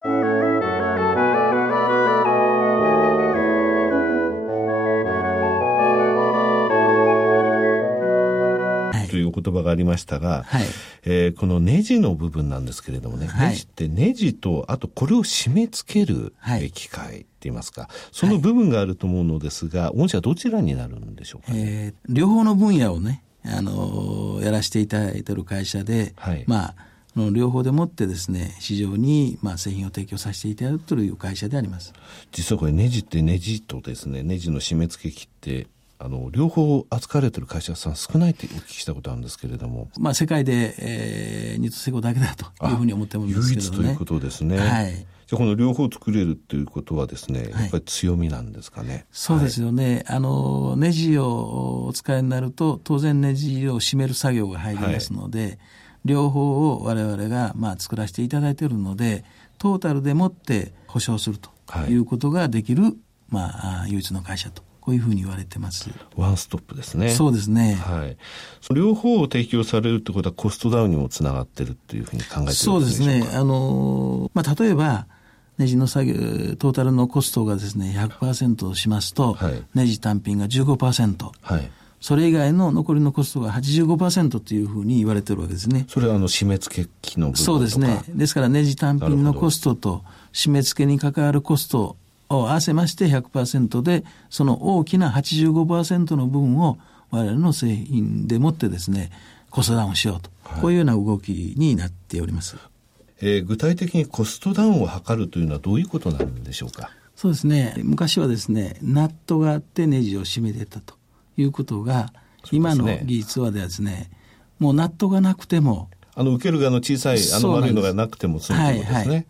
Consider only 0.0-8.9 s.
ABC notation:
X:1
M:6/8
L:1/8
Q:3/8=108
K:Bdor
V:1 name="Flute"
f2 e f2 a | g2 f b3 | g2 f g2 f | e4- e z |
f2 e f2 a | g2 f b3 | [K:F#dor] a2 g f2 e | d4- d z |]
V:2 name="Oboe"
e c e A c A | B d B d B d | ^d6 | c3 B2 z |
z c2 c c2 | z d3 d2 | [K:F#dor] c c3 c2 | z B3 B2 |]
V:3 name="Clarinet"
E C E F A F | F A F A F A | F6 | E3 E2 z |
z E2 F F2 | z F3 F2 | [K:F#dor] F F3 F2 | z F3 F2 |]
V:4 name="French horn"
C A, C F, A, F, | B, A, B, A, B, A, | A,6 | A,3 C B, A, |
z A,2 A, A,2 | z A,3 A,2 | [K:F#dor] A, A,3 A,2 | z F,3 F,2 |]
V:5 name="Bassoon" clef=bass
A,,3 F,,3 | B,,6 | B,,3 ^D,,3 | E,,3 E,,2 z |
A,,3 F,,3 | B,,3 B,,3 | [K:F#dor] A,,3 A,,3 | B,,3 B,,3 |]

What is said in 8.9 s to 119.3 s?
という言葉がありましたが、はい。えー、このネジの部分なんですけれどもね、はい、ネジってネジと、あとこれを締め付ける機械。って言いますか、その部分があると思うのですが、御社どちらになるんでしょうか、ね、えー、両方の分野をね、あのー、やらせていただいている会社で、はい、まあ、の両方でもってですね、市場にまあ製品を提供させていただくという会社であります。実はこれネジってネジとですね、ネジの締め付け機ってあの、両方扱われてる会社さん少ないってお聞きしたことあるんですけれども。まあ、世界で、ええー、ニトセコだけだというふうに思ってもいますけどね。唯一ということですね。はい。じゃこの両方作れるっていうことはですね、やっぱり強みなんですかね。はい、そうですよね。あの、ネジをお使いになると、当然ネジを締める作業が入りますので、はい、両方を我々が、まあ、作らせていただいているので、トータルでもって保証するということができる、まあ、唯一の会社とこういうふうに言われてます。ワンストップですね。そうですね。はい。両方を提供されるってことはコストダウンにもつながってるっていうふうに考えてるんでしょうか？そうですね。あの、まあ、例えば、ネジの作業、トータルのコストがですね、100%しますと、はい、ネジ単品が15%。はい。それ以外の残りのコストが85%というふうに言われてるわけですね。それはあの締め付け機の部分そうですね。ですからネジ単品のコストと締め付けに関わるコスト を合わせまして100%で、その大きな85%の部分を 我々の製品でもってですね、コストダウンしようと、はい、こういうような動きになっております。えー、具体的にコストダウンを図るというのはどういうことなんでしょうか？そうですね。昔はですね、ナットがあってネジを締めてたということが、今の技術はですね、もうナットがなくても、あの受ける側の小さいあの丸いのがなくても済むということですね。